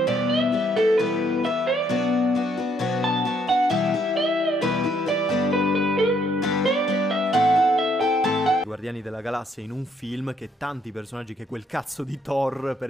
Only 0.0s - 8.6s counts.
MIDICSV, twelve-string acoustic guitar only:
0, 0, Header, 1, 2, 480
1, 0, Start_track
1, 0, Key_signature, 1, "minor"
1, 0, Tempo, 453515
1, 86, Time_signature, 4, 2, 24, 8
1, 9141, End_track
2, 0, Start_track
2, 0, Title_t, "Twelve-string acoustic guitar"
2, 0, Program_c, 0, 25
2, 73, Note_on_c, 0, 40, 65
2, 73, Note_on_c, 0, 47, 73
2, 75, Note_on_c, 0, 52, 68
2, 79, Note_on_c, 0, 55, 69
2, 83, Note_on_c, 0, 59, 71
2, 85, Note_on_c, 0, 67, 77
2, 538, Note_off_c, 0, 52, 0
2, 548, Note_off_c, 0, 55, 0
2, 550, Note_on_c, 0, 52, 54
2, 560, Note_off_c, 0, 40, 0
2, 560, Note_off_c, 0, 47, 0
2, 561, Note_off_c, 0, 59, 0
2, 561, Note_off_c, 0, 67, 0
2, 561, Note_on_c, 0, 55, 61
2, 565, Note_on_c, 0, 59, 60
2, 574, Note_on_c, 0, 67, 63
2, 796, Note_off_c, 0, 67, 0
2, 798, Note_off_c, 0, 52, 0
2, 803, Note_off_c, 0, 59, 0
2, 804, Note_off_c, 0, 55, 0
2, 809, Note_on_c, 0, 67, 57
2, 816, Note_on_c, 0, 59, 51
2, 824, Note_on_c, 0, 55, 48
2, 829, Note_on_c, 0, 52, 47
2, 1041, Note_off_c, 0, 52, 0
2, 1046, Note_off_c, 0, 55, 0
2, 1048, Note_off_c, 0, 67, 0
2, 1050, Note_on_c, 0, 40, 77
2, 1051, Note_off_c, 0, 59, 0
2, 1054, Note_on_c, 0, 47, 64
2, 1054, Note_on_c, 0, 52, 71
2, 1058, Note_on_c, 0, 55, 75
2, 1063, Note_on_c, 0, 59, 71
2, 1065, Note_on_c, 0, 67, 73
2, 1513, Note_off_c, 0, 52, 0
2, 1526, Note_off_c, 0, 55, 0
2, 1526, Note_on_c, 0, 52, 58
2, 1529, Note_off_c, 0, 40, 0
2, 1531, Note_off_c, 0, 47, 0
2, 1536, Note_off_c, 0, 67, 0
2, 1539, Note_on_c, 0, 55, 61
2, 1545, Note_off_c, 0, 59, 0
2, 1548, Note_on_c, 0, 67, 64
2, 1549, Note_on_c, 0, 59, 57
2, 2001, Note_off_c, 0, 52, 0
2, 2002, Note_on_c, 0, 47, 70
2, 2006, Note_on_c, 0, 54, 75
2, 2010, Note_off_c, 0, 55, 0
2, 2011, Note_off_c, 0, 59, 0
2, 2014, Note_on_c, 0, 59, 82
2, 2015, Note_on_c, 0, 62, 85
2, 2018, Note_off_c, 0, 67, 0
2, 2022, Note_on_c, 0, 66, 82
2, 2475, Note_off_c, 0, 54, 0
2, 2484, Note_off_c, 0, 59, 0
2, 2485, Note_off_c, 0, 47, 0
2, 2485, Note_off_c, 0, 62, 0
2, 2487, Note_on_c, 0, 54, 66
2, 2495, Note_off_c, 0, 66, 0
2, 2497, Note_on_c, 0, 59, 67
2, 2498, Note_on_c, 0, 62, 72
2, 2510, Note_on_c, 0, 66, 68
2, 2711, Note_off_c, 0, 66, 0
2, 2723, Note_off_c, 0, 62, 0
2, 2724, Note_on_c, 0, 66, 67
2, 2728, Note_off_c, 0, 54, 0
2, 2733, Note_off_c, 0, 59, 0
2, 2736, Note_on_c, 0, 62, 59
2, 2747, Note_on_c, 0, 59, 56
2, 2952, Note_off_c, 0, 59, 0
2, 2954, Note_on_c, 0, 47, 74
2, 2958, Note_off_c, 0, 62, 0
2, 2959, Note_on_c, 0, 54, 90
2, 2962, Note_off_c, 0, 66, 0
2, 2965, Note_on_c, 0, 59, 74
2, 2971, Note_on_c, 0, 62, 85
2, 2975, Note_on_c, 0, 66, 88
2, 3429, Note_off_c, 0, 54, 0
2, 3441, Note_off_c, 0, 47, 0
2, 3441, Note_off_c, 0, 59, 0
2, 3441, Note_on_c, 0, 54, 69
2, 3447, Note_off_c, 0, 62, 0
2, 3451, Note_off_c, 0, 66, 0
2, 3453, Note_on_c, 0, 59, 62
2, 3460, Note_on_c, 0, 62, 59
2, 3467, Note_on_c, 0, 66, 65
2, 3664, Note_off_c, 0, 66, 0
2, 3676, Note_on_c, 0, 66, 52
2, 3682, Note_off_c, 0, 62, 0
2, 3685, Note_off_c, 0, 54, 0
2, 3691, Note_off_c, 0, 59, 0
2, 3695, Note_on_c, 0, 62, 51
2, 3704, Note_on_c, 0, 59, 45
2, 3912, Note_on_c, 0, 40, 83
2, 3915, Note_on_c, 0, 47, 75
2, 3922, Note_off_c, 0, 66, 0
2, 3922, Note_on_c, 0, 52, 85
2, 3923, Note_off_c, 0, 59, 0
2, 3925, Note_off_c, 0, 62, 0
2, 3927, Note_on_c, 0, 55, 80
2, 3928, Note_on_c, 0, 67, 93
2, 3929, Note_on_c, 0, 64, 81
2, 4157, Note_off_c, 0, 67, 0
2, 4160, Note_off_c, 0, 40, 0
2, 4161, Note_off_c, 0, 47, 0
2, 4165, Note_off_c, 0, 52, 0
2, 4167, Note_off_c, 0, 55, 0
2, 4168, Note_off_c, 0, 64, 0
2, 4170, Note_on_c, 0, 67, 54
2, 4179, Note_on_c, 0, 64, 46
2, 4185, Note_on_c, 0, 55, 45
2, 4193, Note_on_c, 0, 52, 44
2, 4876, Note_off_c, 0, 52, 0
2, 4884, Note_on_c, 0, 40, 72
2, 4887, Note_off_c, 0, 64, 0
2, 4889, Note_on_c, 0, 52, 90
2, 4892, Note_off_c, 0, 55, 0
2, 4893, Note_on_c, 0, 47, 72
2, 4896, Note_on_c, 0, 55, 78
2, 4900, Note_on_c, 0, 64, 83
2, 4903, Note_off_c, 0, 67, 0
2, 4907, Note_on_c, 0, 67, 80
2, 5106, Note_off_c, 0, 67, 0
2, 5114, Note_off_c, 0, 64, 0
2, 5119, Note_on_c, 0, 67, 56
2, 5125, Note_off_c, 0, 40, 0
2, 5126, Note_off_c, 0, 55, 0
2, 5126, Note_on_c, 0, 64, 61
2, 5128, Note_off_c, 0, 52, 0
2, 5130, Note_off_c, 0, 47, 0
2, 5139, Note_on_c, 0, 55, 51
2, 5150, Note_on_c, 0, 52, 42
2, 5345, Note_off_c, 0, 52, 0
2, 5357, Note_off_c, 0, 55, 0
2, 5358, Note_on_c, 0, 52, 57
2, 5363, Note_off_c, 0, 64, 0
2, 5363, Note_off_c, 0, 67, 0
2, 5369, Note_on_c, 0, 55, 66
2, 5376, Note_on_c, 0, 64, 68
2, 5388, Note_on_c, 0, 67, 66
2, 5585, Note_off_c, 0, 67, 0
2, 5598, Note_on_c, 0, 67, 64
2, 5602, Note_off_c, 0, 52, 0
2, 5604, Note_off_c, 0, 64, 0
2, 5608, Note_off_c, 0, 55, 0
2, 5609, Note_on_c, 0, 62, 66
2, 5621, Note_on_c, 0, 59, 66
2, 5628, Note_on_c, 0, 55, 62
2, 5632, Note_on_c, 0, 50, 55
2, 5639, Note_on_c, 0, 43, 52
2, 6782, Note_off_c, 0, 43, 0
2, 6792, Note_off_c, 0, 50, 0
2, 6795, Note_off_c, 0, 55, 0
2, 6795, Note_on_c, 0, 43, 81
2, 6797, Note_off_c, 0, 59, 0
2, 6800, Note_off_c, 0, 62, 0
2, 6801, Note_off_c, 0, 67, 0
2, 6805, Note_on_c, 0, 50, 80
2, 6808, Note_on_c, 0, 55, 85
2, 6810, Note_on_c, 0, 59, 83
2, 6812, Note_on_c, 0, 62, 84
2, 6819, Note_on_c, 0, 67, 85
2, 7034, Note_off_c, 0, 67, 0
2, 7040, Note_off_c, 0, 43, 0
2, 7045, Note_off_c, 0, 50, 0
2, 7045, Note_off_c, 0, 62, 0
2, 7047, Note_off_c, 0, 55, 0
2, 7047, Note_on_c, 0, 67, 59
2, 7048, Note_off_c, 0, 59, 0
2, 7058, Note_on_c, 0, 62, 53
2, 7064, Note_on_c, 0, 59, 52
2, 7073, Note_on_c, 0, 55, 43
2, 7266, Note_off_c, 0, 55, 0
2, 7272, Note_off_c, 0, 59, 0
2, 7278, Note_on_c, 0, 55, 63
2, 7285, Note_on_c, 0, 59, 62
2, 7286, Note_off_c, 0, 62, 0
2, 7286, Note_off_c, 0, 67, 0
2, 7298, Note_on_c, 0, 62, 68
2, 7304, Note_on_c, 0, 67, 65
2, 7758, Note_on_c, 0, 45, 86
2, 7761, Note_off_c, 0, 59, 0
2, 7762, Note_off_c, 0, 55, 0
2, 7765, Note_on_c, 0, 60, 80
2, 7766, Note_off_c, 0, 62, 0
2, 7766, Note_on_c, 0, 52, 89
2, 7770, Note_off_c, 0, 67, 0
2, 7771, Note_on_c, 0, 64, 88
2, 7774, Note_on_c, 0, 69, 93
2, 7987, Note_off_c, 0, 69, 0
2, 7998, Note_off_c, 0, 64, 0
2, 7999, Note_on_c, 0, 69, 56
2, 8002, Note_off_c, 0, 45, 0
2, 8006, Note_off_c, 0, 52, 0
2, 8006, Note_off_c, 0, 60, 0
2, 8011, Note_on_c, 0, 64, 46
2, 8023, Note_on_c, 0, 60, 43
2, 8471, Note_off_c, 0, 69, 0
2, 8475, Note_on_c, 0, 69, 63
2, 8481, Note_off_c, 0, 64, 0
2, 8494, Note_on_c, 0, 64, 55
2, 8495, Note_off_c, 0, 60, 0
2, 8507, Note_on_c, 0, 60, 47
2, 8713, Note_off_c, 0, 60, 0
2, 8717, Note_off_c, 0, 64, 0
2, 8720, Note_on_c, 0, 45, 80
2, 8720, Note_on_c, 0, 52, 78
2, 8721, Note_off_c, 0, 69, 0
2, 8726, Note_on_c, 0, 60, 77
2, 8729, Note_on_c, 0, 64, 83
2, 8735, Note_on_c, 0, 69, 91
2, 8943, Note_off_c, 0, 69, 0
2, 8956, Note_on_c, 0, 69, 60
2, 8962, Note_off_c, 0, 64, 0
2, 8963, Note_off_c, 0, 45, 0
2, 8963, Note_off_c, 0, 52, 0
2, 8966, Note_off_c, 0, 60, 0
2, 8974, Note_on_c, 0, 64, 53
2, 8978, Note_on_c, 0, 60, 46
2, 9141, Note_off_c, 0, 60, 0
2, 9141, Note_off_c, 0, 64, 0
2, 9141, Note_off_c, 0, 69, 0
2, 9141, End_track
0, 0, End_of_file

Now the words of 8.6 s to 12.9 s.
Guardiani della Galassia in un film che tanti personaggi che quel cazzo di Thor, per